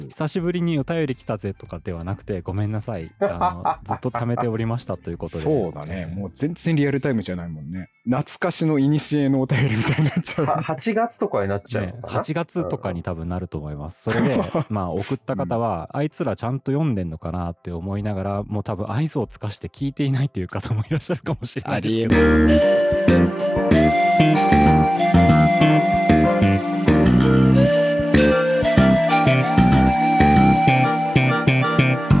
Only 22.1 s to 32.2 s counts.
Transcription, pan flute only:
22.16 A#4
22.47 D5
23.09 C5
23.40 D5
23.73 E5
23.85 F5
24.35 G5
24.99 F5
25.15 F5
27.23 A#4
27.54 D5
28.17 C5
28.64 E5
28.78 E5
29.10 G5
29.27 E5
29.42 G5

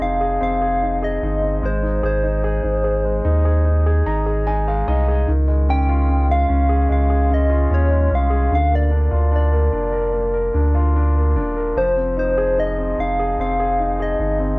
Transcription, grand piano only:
Already playing: F3 C4 D#4 G#4
0.02 D#4
0.21 G#4
0.41 C4
0.61 G#4
0.82 D#4
1.02 G#4
1.23 D#4
1.42 C4
1.63 G#3
1.83 D#4
2.03 G#4
2.23 D#4
2.44 G#4
2.63 D#4
2.84 G#4
3.05 G#3
3.25 D#4
3.45 G#4
3.65 D#4
3.86 G#4
4.06 D#4 A#5
4.26 G#4
4.47 D#4 G#5
4.68 G#3 F5
4.88 D#4 D#5
5.08 G#4
5.28 D#3
5.48 G#3
5.69 C#4
5.89 F4
6.09 C#4
6.29 G#3
6.49 C#4
6.69 G#4
6.89 G#3
7.10 G#4
7.30 C#4
7.50 F4
7.71 C#4
7.90 G#3
8.10 C#4
8.30 G#4
8.50 D3
8.71 A#3
8.91 D4
9.11 F4
9.32 D4
9.52 A#3
9.73 D4
9.92 A#4
10.13 A#3
10.34 A#4
10.54 D4
10.75 F4
10.96 D4
11.16 A#3
11.36 D4
11.57 A#4
11.77 F3
11.97 C4
12.17 D#4
12.38 G#4
12.58 D#4
12.78 C4
12.99 D#4
13.19 G#4
13.40 C4
13.59 G#4
13.79 D#4
14.00 G#4
14.20 D#4
14.40 C4

